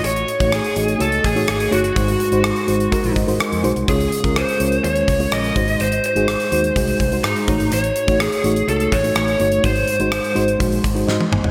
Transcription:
<<
  \new Staff \with { instrumentName = "Lead electric guitar" } { \time 4/4 \key aes \mixolydian \tempo 4 = 125 des''4 aes'4 a'8 aes'8 aes'8 ges'8~ | ges'2~ ges'8 r4. | aes'4 c''4 des''4 ees''4 | c''8 c''2~ c''8 ees'4 |
des''4 aes'4 a'8 des''8 des''4 | c''2 r2 | }
  \new Staff \with { instrumentName = "FM electric piano" } { \time 4/4 \key aes \mixolydian <a ees' ges' des''>8 r16 <a ees' ges' des''>8. <a ees' ges' ees''>8 <a ees' ges' des''>8. <a ees' ges' des''>8. <a ees' ges' des''>8 | <aes ees' ges' c''>8. <aes ees' ges' c''>8. <aes ees' ges' c''>8 <aes ees' ges' bes'>8. <aes ees' ges' c''>8. <aes ees' ges' c''>8 | <aes des' f' des''>8. <aes des' f' bes'>8. <aes des' f' des''>8 <aes des' f' des''>8. <aes des' f' des''>8. <aes ees' ges' c''>8~ | <aes ees' ges' c''>8 r16 <aes ees' ges' aes'>8. <aes ees' ges' c''>8 <aes ees' ges' aes'>8. <aes ees' ges' c''>8. <a ees' ges' des''>8~ |
<a ees' ges' des''>8 r16 <a ees' ges' des''>8. <a ees' ges' des''>8 <a ees' ges' des''>8. <a ees' ges' des''>8. <a ees' ges' des''>8 | <aes ees' ges' c''>8. <aes ees' ges' c''>8. <aes ees' ges' c''>8 <aes ees' ges' c''>8. <aes ees' ges' c''>8. r8 | }
  \new Staff \with { instrumentName = "FM electric piano" } { \time 4/4 \key aes \mixolydian a,4 r2. | aes,4. r4 ees''8 aes''4 | des4. r2 aes,8~ | aes,4 r2 r8 a,8~ |
a,4 r2. | aes,4. r4. <ges' ees''>8 <c'' aes''>8 | }
  \new Staff \with { instrumentName = "Fingered electric bass" } { \clef bass \time 4/4 \key aes \mixolydian a,,8 r16 a,,8 r16 a,,8 des,8 a,,8 aes,,8 g,,8 | aes,,8 r16 aes,,8 r16 aes,,8 r16 bes,,16 aes,,16 aes,,16 r16 f,16 ces,16 c,16 | des,8 r16 des,8 r16 des,8 ees,8 des,8 bes,,8 aes,,8 | aes,,8 r16 aes,,8 r16 ees,8 c,8 c,8 aes,16 r16 a,,16 aes,,16 |
a,,8 r16 a,,8 r16 a,,8 des,8 a,,8 a,,8 g,,8 | aes,,8 r16 aes,,8 r16 aes,,8 bes,,8 aes,,8 aes,16 r16 aes,,16 g,,16 | }
  \new DrumStaff \with { instrumentName = "Drums" } \drummode { \time 4/4 hh16 hh16 hh16 <hh bd>16 <hh ss>16 hh16 hh16 hh16 hh16 hh16 <hh bd>16 hh16 <hh ss>16 hh16 hh16 hh16 | <hh bd>16 hh16 hh16 hh16 <hh ss>16 hh16 hh16 hh16 <hh bd>16 hh16 <hh bd>16 hh16 <hh ss>16 hh16 hh16 hh16 | <hh bd>16 hh16 hh16 <hh bd>16 <hh ss>16 hh16 hh16 hh16 hh16 hh16 <hh bd>16 hh16 <hh ss>16 hh16 <hh bd>16 hh16 | hh16 hh16 hh16 hh16 <hh ss>16 hh16 hh16 hh16 <hh bd>16 hh16 <hh bd>16 hh16 <hh ss>16 hh16 <hh bd>16 hh16 |
hh16 hh16 hh16 <hh bd>16 <hh ss>16 hh16 hh16 hh16 hh16 hh16 <hh bd>16 hh16 <hh ss>16 hh16 hh16 hh16 | <hh bd>16 hh16 hh16 hh16 <hh ss>16 hh16 hh16 hh16 <hh bd>16 hh16 <hh bd>16 hh16 sn16 tommh16 toml16 tomfh16 | }
>>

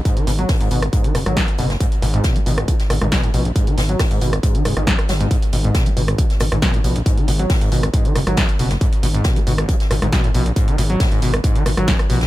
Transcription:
<<
  \new Staff \with { instrumentName = "Acid bass" } { \clef bass \time 4/4 \key gis \minor \tempo 4 = 137 gis,16 dis16 b,16 fis16 gis,16 gis,16 b,16 gis,,16 gis,16 dis16 b,16 fis16 gis,16 r16 b,16 gis,,16 | gis,16 r16 b,16 gis,16 b,16 b16 b,16 gis,,16 gis16 r16 b,16 gis,16 b,16 gis,16 b,16 gis,,16 | gis,16 dis16 b,16 fis16 gis,16 gis,16 b,16 gis,,16 gis,16 dis16 gis,16 dis16 gis,16 r16 fis16 gis,16 | r8 b,16 gis,16 b,16 b16 b,16 gis,,16 gis16 r16 b,16 gis,16 b,16 gis,16 b,16 gis,,16 |
gis,16 dis16 b,16 fis16 gis,16 gis,16 b,16 gis,,16 gis,16 dis16 b,16 fis16 gis,16 r16 b,16 gis,,16 | gis,16 r16 b,16 gis,16 b,16 b16 b,16 gis,,16 gis16 r16 b,16 gis,16 b,16 gis,16 b,16 gis,,16 | gis,16 dis16 b,16 fis16 gis,16 gis,16 b,16 gis,,16 gis,16 dis16 b,16 fis16 gis,16 r16 b,16 gis,,16 | }
  \new Staff \with { instrumentName = "Analog synth bass" } { \clef bass \time 4/4 \key gis \minor r8 gis,,8 r8 gis,,8 r8 fis,,16 gis,,8 r16 fis,,8 | r8 gis,,8 r8 gis,,8 r8 gis,,16 gis,,8 r16 ais,,8 | r8 gis,,8 r8 gis,,8 r8 fis,,16 gis,,8 r16 gis,,8 | r8 gis,,8 r8 gis,,8 r8 gis,,16 gis,,8 r16 ais,,8 |
r8 gis,,8 r8 gis,,8 r8 fis,,16 gis,,8 r16 fis,,8 | r8 gis,,8 r8 gis,,8 r8 gis,,16 gis,,8 r16 ais,,8 | r8 gis,,8 r8 gis,,8 r8 gis,,16 gis,,8 r16 ais,,8 | }
  \new DrumStaff \with { instrumentName = "Drums" } \drummode { \time 4/4 <hh bd>16 hh16 <hh hho>16 hh16 <hh hho bd sn>16 hh16 <hh hho>16 <hh ss>16 <hh bd>16 hh16 <hh hho ss>16 <hh ss>16 <hh bd sn>16 hh16 <hh hho>16 <hh sn>16 | <hh bd>16 hh16 <hh hho>16 hh16 <hh bd sn>16 hh16 <hh hho>16 <hh ss>16 <hh bd>16 <hh sn>16 <hh hho ss>16 <hh ss>16 <hh bd sn>16 hh16 <hh hho>16 hh16 | <hh bd>16 hh16 <hh hho sn>16 hh16 <hh hho bd ss sn>16 hh16 <hh hho>16 <hh ss>16 <hh bd>16 hh16 <hh hho ss>16 <hh ss>16 <hh bd sn>16 <hh ss>16 <hh hho sn>16 hh16 | <hh bd>16 hh16 <hh hho>16 hh16 <hh bd sn>16 hh16 <hh hho>16 <hh ss>16 <hh bd>16 <hh sn>16 <hh hho ss>16 <hh ss>16 <hh bd sn>16 hh16 <hh hho>16 hh16 |
<hh bd>16 hh16 <hh hho>16 hh16 <hh hho bd sn>16 hh16 <hh hho>16 <hh ss>16 <hh bd>16 hh16 <hh hho ss>16 <hh ss>16 <hh bd sn>16 hh16 <hh hho>16 <hh sn>16 | <hh bd>16 hh16 <hh hho>16 hh16 <hh bd sn>16 hh16 <hh hho>16 <hh ss>16 <hh bd>16 <hh sn>16 <hh hho ss>16 <hh ss>16 <hh bd sn>16 hh16 <hh hho>16 hh16 | <hh bd>16 hh16 <hh hho>16 hh16 <hh hho bd sn>16 hh16 <hh hho>16 <hh ss>16 <hh bd>16 hh16 <hh hho ss>16 <hh ss>16 <hh bd sn>16 <hh ss>16 <hh hho>16 <hh sn>16 | }
>>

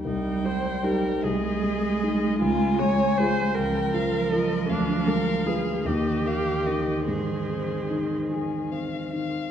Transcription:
<<
  \new Staff \with { instrumentName = "Violin" } { \time 6/8 \key aes \major \tempo 4. = 51 g''4. ees''4. | aes''4. g''8 f''8 ees''8 | f''4. ees''8 f''8 ees''8 | c''4. aes'8 f''8 f''8 | }
  \new Staff \with { instrumentName = "Viola" } { \time 6/8 \key aes \major ees'8 c''8 bes'8 aes'4. | f'8 des''8 c''8 bes'4. | d'8 bes'8 aes'8 g'4. | aes'4. r4. | }
  \new Staff \with { instrumentName = "Grand piano" } { \time 6/8 \key aes \major c,8 c'8 <ees' g'>8 c,8 aes8 <ees' aes'>8 | des,8 aes8 <f' aes'>8 des,8 f8 <f' bes'>8 | d,8 aes8 <f' b'>8 ees,8 bes8 <ees' bes'>8 | aes,8 c'8 ees'8 aes'8 c'8 ees8 | }
  \new Staff \with { instrumentName = "Cello" } { \clef bass \time 6/8 \key aes \major g4. aes4.~ | aes4. f4.~ | f4. ees4.~ | ees2~ ees8. r16 | }
>>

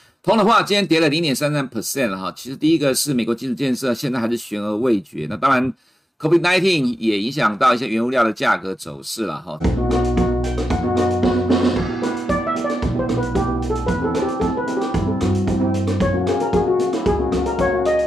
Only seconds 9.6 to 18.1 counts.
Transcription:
<<
  \new Staff \with { instrumentName = "Steel pan" } { \time 4/4 \key b \phrygian \tempo 4 = 113 fis''2. r4 | \key c \lydian r8 b'8 \tuplet 3/2 { d''8 e''8 d''8~ d''8 c''8 b'8 g'4 a'8 } | \tuplet 3/2 { b'8 a'8 g'8 a'8 b'8 g'8 } e'4. r8 | cis''8. ais'16 gis'16 fis'8 e'16 gis'8. ais'16 cis''8 dis''8 | }
  \new Staff \with { instrumentName = "Steel pan" } { \time 4/4 \key b \phrygian << { r4. g''8 fis''8 dis''8 b'8 a'8 | \key c \lydian r1 | r1 | r1 | } \\ { r16 <b dis' fis'>16 <b dis' fis'>16 r16 <b dis' fis'>8. r8 <b dis' fis'>16 <b dis' fis'>16 r16 <b dis' fis'>16 r16 <b dis' fis'>8 | r16 <b e' g'>16 <b e' g'>16 r16 <b e' g'>16 r16 <b e' g'>8 r16 <b e' g'>16 <b e' g'>16 r16 <b e' g'>16 <b e' g'>8 r16 | r16 <c' e' g'>16 <c' e' a'>16 r16 <c' e' a'>16 r16 <c' e' g'>8 r16 <c' e' a'>16 <c' e' fis'>16 r16 <c' e' g'>16 <c' e' g'>8 r16 | r16 <ais cis' fis'>16 <ais cis' gis'>16 r16 <ais cis' fis'>16 r16 <ais cis' fis'>8 r16 <ais cis' fis'>16 <ais cis' fis'>16 r16 <ais cis' fis'>16 <ais cis' fis'>8 r16 | } >> }
  \new Staff \with { instrumentName = "Upright bass" } { \clef bass \time 4/4 \key b \phrygian b,,2 fis,2 | \key c \lydian e,8 r4. b,,8 b,,4. | e,8 r4. g,8 g,4. | fis,8 r4. cis,8 cis,4. | }
  \new DrumStaff \with { instrumentName = "Drums" } \drummode { \time 4/4 <hh bd>8 <hh ss>16 hh16 <hh bd>8 hh16 <hh ss>16 <hh bd>8 <hh ss>16 hh16 <bd sn>8 sn16 sn16 | <cymc bd>8 <hh ss>16 hh16 <hh bd>8 hh16 <hh ss>16 <hh bd>8 <hh ss>16 hh16 <hh bd>8 hh16 hh16 | <hh bd>8 <hh ss>16 hh16 <hh bd>8 hh16 <hh ss>16 <hh bd>8 <hh ss>16 hh16 <hh bd>8 hh16 <hh ss>16 | <hh bd>8 <hh ss>16 hh16 <hh bd>8 hh16 <hh ss>16 <hh bd>8 <hh ss>16 hh16 <hh bd>8 hh16 hh16 | }
>>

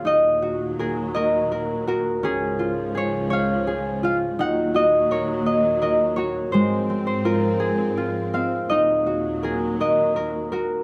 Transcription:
<<
  \new Staff \with { instrumentName = "Harp" } { \time 6/8 \key ees \dorian \tempo 4. = 56 << { ees''4 aes'8 bes'4 bes'8 | aes'4 des''8 f''4 f''8 | ges''8 ees''8 des''8 r8 ees''8 des''8 | c''8. c''16 bes'8 aes'4 f''8 |
ees''4 aes'8 bes'4 bes'8 | } \\ { ees'8 ges'8 bes'8 ees''8 bes'8 ges'8 | des'8 f'8 aes'8 des''8 aes'8 f'8 | ees'8 ges'8 bes'8 ees''8 bes'8 ges'8 | aes8 c'8 f'4 f'8 c'8 |
ees'8 ges'8 bes'8 ees''8 bes'8 ges'8 | } >> }
  \new Staff \with { instrumentName = "String section" } { \clef bass \time 6/8 \key ees \dorian <ees, bes, ges>2. | <des, aes, f>2. | <ees, bes, ges>2. | <aes, f c'>2. |
<ees, bes, ges>2. | }
>>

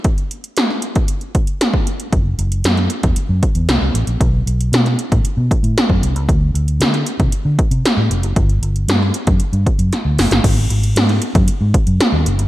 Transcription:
<<
  \new Staff \with { instrumentName = "Fingered electric bass" } { \clef bass \time 4/4 \key gis \phrygian \tempo 4 = 116 r1 | fis,,8 fis,,8 fis,8 r16 e,16 r16 fis,16 r16 e,16 c,16 c,16 a,,16 ais,,16 | b,,8 b,,8 b,8 r16 a,16 r16 b,16 r16 a,16 r16 fis,16 bis,,16 cis,16 | d,8 d,8 d8 r16 c16 r16 d16 r16 c16 r16 a,16 eis,,16 fis,,16 |
g,,8 g,,8 g,8 r16 fis,16 r16 g,16 r16 fis,16 r16 d,16 fis,,16 g,,16 | gis,,8 gis,,8 gis,8 r16 fis,16 r16 gis,16 r16 fis,16 r16 dis,16 fis,,16 g,,16 | }
  \new DrumStaff \with { instrumentName = "Drums" } \drummode { \time 4/4 <hh bd>16 hh16 hh16 hh16 <hh sn>16 sn16 hh16 <hh bd>16 hh16 hh16 <hh bd>16 hh16 <hh sn>16 bd16 hh16 hh16 | <hh bd>8 hh16 hh16 <hh sn>16 <hh sn>16 hh16 <hh bd>16 hh8 <hh bd>16 hh16 <hh sn>8 hh16 hh16 | <hh bd>8 hh16 hh16 <hh sn>16 <hh sn>16 hh16 <hh bd>16 hh8 <hh bd>16 hh16 <hh sn>16 bd16 hh16 hh16 | <hh bd>8 hh16 hh16 <hh sn>16 <hh sn>16 hh16 <hh bd>16 hh8 <hh bd>16 hh16 <hh sn>8 hh16 hh16 |
<hh bd>16 hh16 hh16 hh16 <hh sn>16 sn16 hh16 <hh bd>16 hh16 hh16 <hh bd>16 hh16 <hh sn>8 <hho sn>16 <hh sn>16 | <cymc hh bd>8 hh16 hh16 <hh sn>16 <hh sn>16 hh16 <hh bd>16 hh8 <hh bd>16 hh16 <hh sn>8 hh16 hh16 | }
>>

